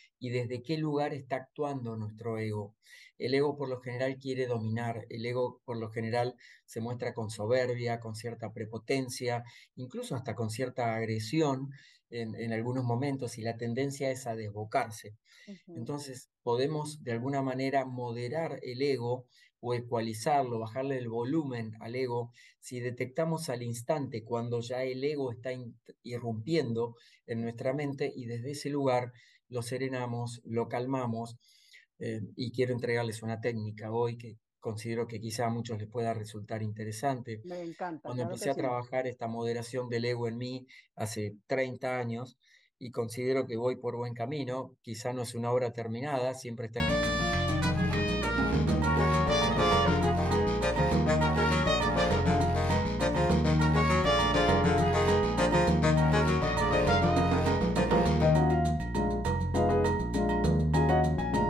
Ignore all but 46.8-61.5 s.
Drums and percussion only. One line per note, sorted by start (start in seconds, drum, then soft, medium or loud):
46.88 high conga soft
46.88 high timbale medium
46.88 short guiro medium
46.88 maracas medium
47.03 high conga soft
47.03 low conga medium
47.03 high timbale medium
47.03 long guiro medium
47.03 maracas loud
47.18 high conga soft
47.18 maracas soft
47.33 high conga soft
47.33 high timbale medium
47.33 short guiro medium
47.33 maracas soft
47.48 high conga medium
47.48 short guiro medium
47.48 maracas medium
47.63 high conga loud
47.63 high timbale medium
47.63 long guiro medium
47.63 maracas medium
47.78 high conga loud
47.78 maracas soft
47.93 high conga medium
47.93 high timbale loud
47.93 short guiro medium
47.93 maracas soft
48.08 high conga medium
48.08 short guiro medium
48.08 maracas medium
48.23 low conga medium
48.23 high timbale medium
48.23 long guiro medium
48.23 maracas medium
48.38 low conga medium
48.38 high timbale medium
48.38 maracas soft
48.53 low conga medium
48.53 high timbale medium
48.53 short guiro medium
48.53 maracas soft
48.68 low conga medium
48.68 low timbale medium
48.68 short guiro medium
48.68 maracas medium
48.82 high conga soft
48.82 low agogo loud
48.82 long guiro medium
48.82 maracas medium
48.97 high conga soft
48.97 low agogo medium
48.97 maracas soft
49.12 high conga medium
49.12 low timbale medium
49.12 short guiro medium
49.12 maracas medium
49.27 high conga soft
49.27 low agogo medium
49.27 short guiro medium
49.27 maracas soft
49.42 high conga soft
49.42 low conga medium
49.42 low agogo loud
49.42 long guiro medium
49.42 maracas medium
49.58 high conga soft
49.58 low conga medium
49.58 maracas soft
49.71 high conga soft
49.71 low timbale medium
49.71 low agogo loud
49.71 short guiro medium
49.71 maracas medium
49.87 high conga medium
49.87 short guiro medium
49.87 maracas soft
50.02 high conga soft
50.02 low agogo medium
50.02 long guiro medium
50.02 maracas medium
50.17 high conga soft
50.17 maracas soft
50.31 high conga medium
50.31 low timbale medium
50.31 low agogo loud
50.31 short guiro medium
50.31 maracas medium
50.47 high conga soft
50.47 short guiro medium
50.47 maracas soft
50.61 high conga soft
50.61 low agogo medium
50.61 long guiro medium
50.61 maracas medium
50.76 high conga soft
50.76 low agogo loud
50.76 maracas soft
50.91 high conga medium
50.91 low timbale medium
50.91 short guiro medium
50.91 maracas medium
51.06 high conga medium
51.06 short guiro medium
51.06 maracas soft
51.21 high conga soft
51.21 low agogo loud
51.21 long guiro medium
51.21 maracas medium
51.36 low agogo medium
51.36 maracas soft
51.51 high conga medium
51.51 low timbale medium
51.51 short guiro medium
51.51 maracas medium
51.66 high conga soft
51.66 low agogo medium
51.66 short guiro medium
51.66 maracas soft
51.80 high conga soft
51.80 low conga medium
51.80 low agogo loud
51.80 long guiro medium
51.80 maracas medium
51.96 high conga soft
51.96 maracas soft
52.10 high conga soft
52.10 low timbale medium
52.10 low agogo medium
52.10 short guiro medium
52.10 maracas medium
52.26 high conga medium
52.26 short guiro medium
52.26 maracas soft
52.40 high conga soft
52.40 low agogo medium
52.40 long guiro medium
52.40 maracas medium
52.56 maracas soft
52.70 high conga medium
52.70 low timbale medium
52.70 low agogo loud
52.70 short guiro medium
52.70 maracas medium
52.85 high conga soft
52.85 short guiro medium
52.85 maracas soft
53.00 high conga soft
53.00 low agogo medium
53.00 long guiro medium
53.00 maracas medium
53.14 high conga soft
53.14 low agogo loud
53.14 maracas soft
53.29 high conga medium
53.29 low timbale medium
53.29 short guiro medium
53.29 maracas medium
53.45 high conga medium
53.45 short guiro medium
53.45 maracas soft
53.59 high conga soft
53.59 low agogo loud
53.59 long guiro medium
53.59 maracas medium
53.74 high conga soft
53.74 low agogo medium
53.74 maracas soft
53.89 high conga medium
53.89 low timbale medium
53.89 short guiro medium
53.89 maracas medium
54.04 high conga soft
54.04 low agogo medium
54.04 short guiro medium
54.04 maracas soft
54.19 high conga soft
54.19 low conga medium
54.19 low agogo loud
54.19 long guiro medium
54.19 maracas medium
54.34 high conga soft
54.34 maracas soft
54.48 high conga soft
54.48 low timbale medium
54.48 low agogo loud
54.48 short guiro medium
54.48 maracas medium
54.63 high conga medium
54.63 short guiro medium
54.63 maracas soft
54.78 high conga soft
54.78 low agogo medium
54.78 long guiro medium
54.78 maracas medium
54.93 maracas soft
55.08 high conga medium
55.08 low timbale medium
55.08 low agogo loud
55.08 short guiro medium
55.08 maracas medium
55.23 high conga soft
55.23 short guiro medium
55.23 maracas soft
55.37 low agogo medium
55.37 long guiro medium
55.37 maracas medium
55.52 low agogo loud
55.52 maracas soft
55.67 high conga medium
55.67 low timbale medium
55.67 short guiro medium
55.67 maracas medium
55.82 high conga medium
55.82 short guiro medium
55.82 maracas soft
55.97 high conga soft
55.97 low agogo loud
55.97 long guiro medium
55.97 maracas medium
56.12 low agogo medium
56.12 maracas soft
56.27 high conga medium
56.27 low timbale medium
56.27 short guiro medium
56.27 maracas medium
56.42 high conga soft
56.42 low agogo medium
56.42 short guiro medium
56.42 maracas soft
56.57 high conga soft
56.57 low conga medium
56.57 low agogo loud
56.57 long guiro medium
56.57 maracas medium
56.72 high conga soft
56.72 low conga medium
56.72 maracas soft
56.86 high conga soft
56.86 low timbale medium
56.86 low agogo loud
56.86 short guiro medium
56.86 maracas medium
57.01 high conga medium
57.01 short guiro medium
57.01 maracas soft
57.16 high conga soft
57.16 high timbale loud
57.16 low agogo medium
57.16 long guiro medium
57.16 maracas medium
57.31 high timbale loud
57.31 maracas soft
57.46 high conga medium
57.46 high timbale loud
57.46 low agogo loud
57.46 short guiro medium
57.46 maracas medium
57.61 high conga medium
57.61 low timbale medium
57.61 short guiro medium
57.61 maracas soft
57.75 high conga medium
57.75 low timbale medium
57.75 low agogo medium
57.75 long guiro medium
57.75 maracas medium
57.91 low conga medium
57.91 low timbale loud
57.91 low agogo loud
57.91 maracas soft
58.05 low timbale medium
58.05 short guiro medium
58.05 maracas medium
58.20 low conga medium
58.20 low timbale medium
58.20 short guiro medium
58.20 maracas soft
58.35 high conga soft
58.35 low agogo loud
58.35 maracas medium
58.50 high conga soft
58.50 low agogo medium
58.50 maracas soft
58.65 high conga medium
58.65 low timbale medium
58.65 maracas medium
58.80 high conga soft
58.80 low agogo medium
58.80 maracas soft
58.95 high conga soft
58.95 low conga medium
58.95 low agogo medium
58.95 maracas medium
59.10 high conga soft
59.10 maracas soft
59.25 high conga soft
59.25 low timbale medium
59.25 low agogo loud
59.25 maracas medium
59.40 high conga medium
59.40 maracas soft
59.54 high conga soft
59.54 low agogo medium
59.54 maracas medium
59.70 high conga soft
59.70 maracas soft
59.84 high conga medium
59.84 low timbale medium
59.84 low agogo loud
59.84 maracas medium
59.99 high conga soft
59.99 maracas soft
60.14 high conga soft
60.14 low agogo medium
60.14 maracas medium
60.29 high conga soft
60.29 low agogo loud
60.29 maracas soft
60.44 high conga medium
60.44 low timbale medium
60.44 maracas medium
60.59 maracas soft
60.74 low agogo loud
60.74 maracas medium
60.89 high conga soft
60.89 low agogo medium
60.89 maracas soft
61.04 high conga medium
61.04 low timbale medium
61.04 maracas medium
61.19 high conga soft
61.19 low agogo medium
61.19 maracas soft
61.34 high conga soft
61.34 low conga medium
61.34 low agogo loud
61.34 maracas medium